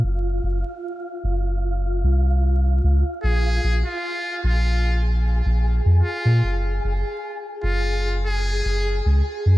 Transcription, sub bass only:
X:1
M:4/4
L:1/16
Q:"Swing 16ths" 1/4=75
K:Gblyd
V:1 name="Sub bass" clef=bass
G,,,2 G,,, z3 G,,,4 C,,4 D,, z | B,,,2 B,,, z3 B,,,4- B,,, B,,,2 F,, z B,, | G,,,2 G,,, z3 G,,,4- G,,, G,,,2 D,, z G,, |]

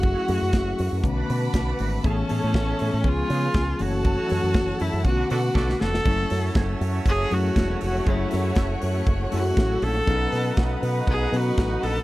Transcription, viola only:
X:1
M:4/4
L:1/8
Q:1/4=120
K:F#m
V:1 name="Viola"
F4- F z3 | C4 ^E3 F- | F3 E F F2 A- | A3 z G F2 F |
E2 z3 F2 A- | A3 z G F2 A |]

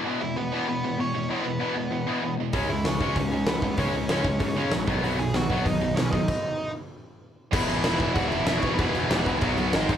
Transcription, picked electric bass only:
X:1
M:4/4
L:1/8
Q:1/4=192
K:E
V:1 name="Picked electric bass" clef=bass
z8 | z8 | C,, C,, C,, C,, C,,2 C,,2 | C,, C,, C,, C,, C, C, ^A,,, B,,, |
B,,, B,,, B,,, B,,, B,,,2 B,,,2 | z8 | E,,, A,,, E,,, E,,, C,, E,,, E,,, E,,, | E,,, E,,, E,,, C,, B,,, B,,, G,,, G,,, |]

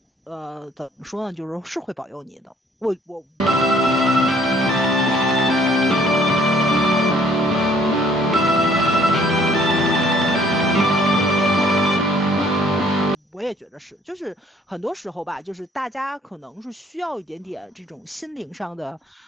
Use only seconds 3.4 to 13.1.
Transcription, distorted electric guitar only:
X:1
M:6/8
L:1/8
Q:3/8=49
K:Em
V:1 name="Distorted electric guitar" clef=bass
[C,G,CE] [C,G,CE] [C,G,CE] [C,G,CE] [C,G,CE] [C,G,CE] | [D,F,A,D] [D,F,A,D] [D,F,A,D] [D,F,A,D] [D,F,A,D] [D,F,A,D] | [E,G,B,E] [E,G,B,E] [E,G,B,E] [E,G,B,E] [E,G,B,E] [E,G,B,E] | [G,,D,G,B,D] [G,,D,G,B,D] [G,,D,G,B,D] [G,,D,G,B,D] [G,,D,G,B,D] [G,,D,G,B,D] |]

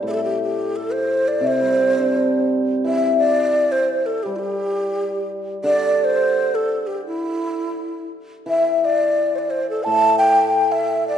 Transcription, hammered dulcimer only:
X:1
M:2/4
L:1/16
Q:1/4=86
K:none
V:1 name="Hammered dulcimer" clef=bass
[A,,G,CDG]8 | C, G, C D G4 | E,8 | G,8 |
D,8- | D,4 z4 | E,8 | A,,8 |]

